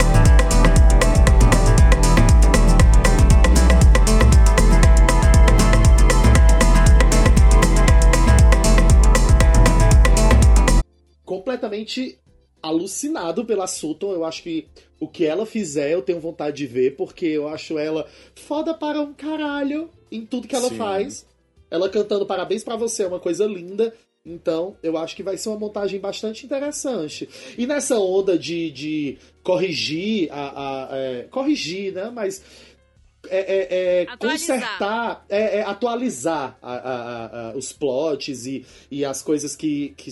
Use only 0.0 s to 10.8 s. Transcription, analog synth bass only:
Already playing: E1
0.14 D1
0.51 E1
0.90 E1
1.16 E1
1.41 E1
1.78 E1
2.17 D1
2.54 E1
2.94 E1
3.19 E1
3.44 B1
3.81 F1
4.21 C2
4.58 F1
4.97 F1
5.22 F1
5.48 F1
5.84 F1
6.24 C2
6.61 F1
7.00 F1
7.25 F1
7.51 F1
7.88 F1
8.27 C2
8.64 F1
9.03 F1
9.29 F1
9.54 F1
9.91 F1
10.30 C2
10.67 F1

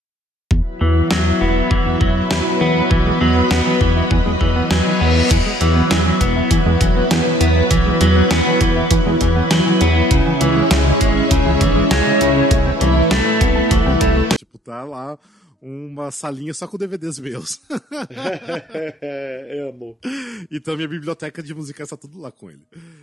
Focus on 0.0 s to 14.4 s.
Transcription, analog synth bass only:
0.51 E2
0.81 E2
1.11 E2
1.41 E1
1.71 E2
1.86 E2
2.01 E1
2.31 E2
2.61 E2
2.91 B1
3.21 E2
3.51 E2
3.81 E2
4.11 E2
4.26 E2
4.41 E2
4.71 E2
5.01 E2
5.31 E2
5.61 E2
5.91 E2
6.21 E1
6.51 E2
6.66 E2
6.81 E1
7.11 E2
7.41 E2
7.71 B1
8.01 E2
8.31 E2
8.61 E2
8.91 E2
9.06 E2
9.21 E2
9.51 E2
9.81 E2
10.11 C#2
10.41 C#2
10.71 C#2
11.01 G#1
11.31 C#2
11.46 C#2
11.61 G#1
11.91 C#2
12.21 C#2
12.51 C2
12.81 C2
13.11 C2
13.41 C2
13.71 C2
13.86 C2
14.01 C2
14.31 C2

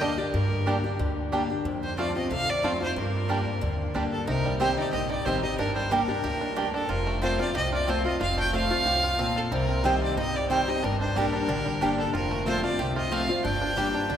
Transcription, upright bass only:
Already playing: D2
0.34 G2
1.00 D2
1.65 F2
2.31 D#2
2.63 F2
2.96 G2
3.62 D#2
3.95 D2
4.28 C2
4.93 A#1
5.26 A1
5.59 G1
6.24 D2
6.89 F1
7.55 C2
8.21 F1
8.85 C2
9.52 C2
10.17 G1
10.83 G1
11.16 A#1
11.48 A1
11.81 G1
12.14 F1
12.79 C2
13.45 G1
14.10 D2

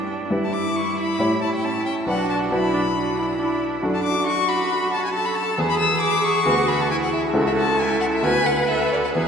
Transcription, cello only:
Already playing: D4
0.30 E4
2.07 F#4
2.53 E4
2.95 D4
3.40 E4
3.83 D4
4.26 F#4
5.15 A4
5.59 G#4
6.46 F#4
6.91 E4
7.37 F#4
7.82 E4
8.27 B4
8.71 A4
9.15 G#4

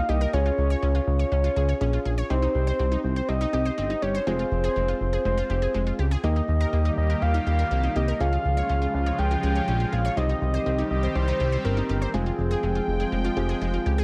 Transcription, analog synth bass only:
0.09 C2
0.33 C#2
0.58 C#2
0.83 C#2
1.07 C#2
1.32 C#2
1.56 C#2
1.81 A#1
2.06 A#1
2.30 C2
2.55 C2
2.79 C2
3.04 C2
3.28 C2
3.53 C2
3.78 G1
4.02 G1
4.27 F1
4.51 F1
4.76 F1
5.01 F1
5.25 F1
5.50 F1
5.74 F1
5.99 C#2
6.24 D#2
6.48 D#2
6.73 D#2
6.97 D#2
7.22 D#2
7.46 D#2
7.71 C2
7.96 C2
8.20 C#2
8.45 C#2
8.70 C#2
8.94 C#2
9.19 C#2
9.43 C#2
9.68 A#1
9.92 A#1
10.17 C2
10.42 C2
10.66 C2
10.91 C2
11.15 C2
11.40 C2
11.65 G1
11.89 G1
12.14 F1
12.38 F1
12.63 F1
12.88 F1
13.12 F1
13.37 F1
13.61 F1
13.86 C#2

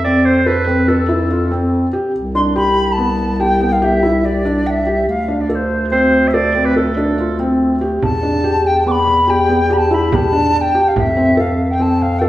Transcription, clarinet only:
0.04 D5
0.25 C5
0.47 B4
0.88 A4
5.92 C5
6.28 E5
6.34 D5
6.65 B4
6.77 A4

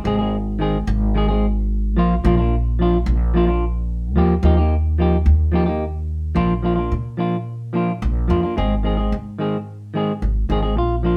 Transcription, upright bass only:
0.05 G#1
0.87 G#1
1.97 A#1
2.25 A#1
3.06 A#1
4.16 D#2
4.43 D#2
5.26 D#2
6.36 A#1
6.92 A#2
8.02 A#1
8.30 F2
8.58 G#1
9.12 G#2
10.22 G#1
10.50 G#1
10.77 A#1

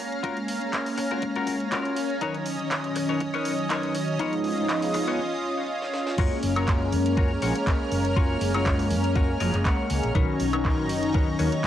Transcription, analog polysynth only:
Already playing: G#3 A#3 C#4
0.24 G#3 A#3 C#4
0.61 G#3 A#3 C#4
2.21 D#3 F#3 C#4
2.59 D#3 F#3 C#4
4.20 F3 G#3 B3 D#4
4.57 F3 G#3 B3 D#4
6.18 G#3 A#3 C#4
6.56 G#3 A#3 C#4
7.41 F3 G#3 A#3 C#4
7.55 G#3 A#3 C#4
8.16 G#3 A#3 C#4
8.54 G#3 A#3 C#4
9.40 F3 G#3 A#3 C#4
9.53 G#3 A#3 C#4
10.14 D#3 F#3 C#4
10.52 D#3 F#3 C#4
11.38 D#3 F#3 A#3 C#4
11.51 D#3 F#3 C#4

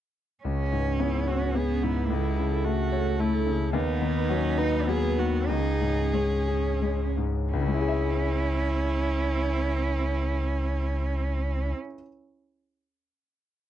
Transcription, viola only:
1.01 E4
1.27 F#4
1.56 G#4
1.83 E4
2.65 F#4
3.20 E4
3.74 D#4
4.89 G#4
5.19 F#4
5.51 G#4
7.54 E4

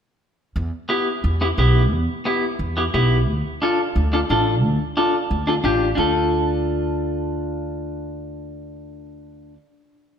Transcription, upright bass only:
0.56 E2
1.24 E2
1.58 B1
1.93 E2
2.59 E2
2.94 B1
3.28 D2
3.96 D2
4.30 A1
4.63 D2
5.31 D2
5.64 A1
5.98 D2

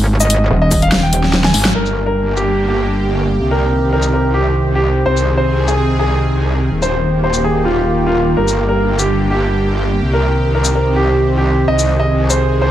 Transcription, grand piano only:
0.20 D#5
0.62 D#5
0.82 F5
1.03 G5
1.44 G#5
1.75 A#4
2.06 A#4
2.37 G4
2.68 G4
3.51 A#4
3.93 A#4
4.13 A#4
4.34 G4
4.75 G4
5.06 C5
5.37 C5
5.68 G#4
5.99 G#4
6.82 C5
7.24 C5
7.44 G#4
7.65 F4
8.06 F4
8.37 A#4
8.69 A#4
8.99 G4
9.31 G4
10.13 A#4
10.55 A#4
10.75 A#4
10.96 G4
11.38 G4
11.68 D#5
12.00 D#5
12.30 C5
12.62 C5

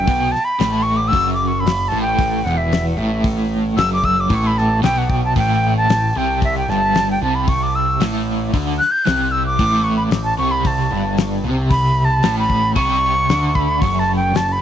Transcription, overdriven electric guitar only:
0.07 B2
0.59 A2
1.12 F#2
1.66 F#2
1.92 A2
2.45 E2
2.97 A2
3.77 F#2
4.29 A2
4.83 B2
5.36 A2
5.90 A2
6.16 C3
6.69 G2
7.22 C3
8.01 A2
8.54 D3
9.07 C3
9.59 A2
10.12 A2
10.39 C3
10.91 G2
11.44 C3
12.23 A2
12.75 C3
13.30 D3
13.82 F#2
14.34 F#2

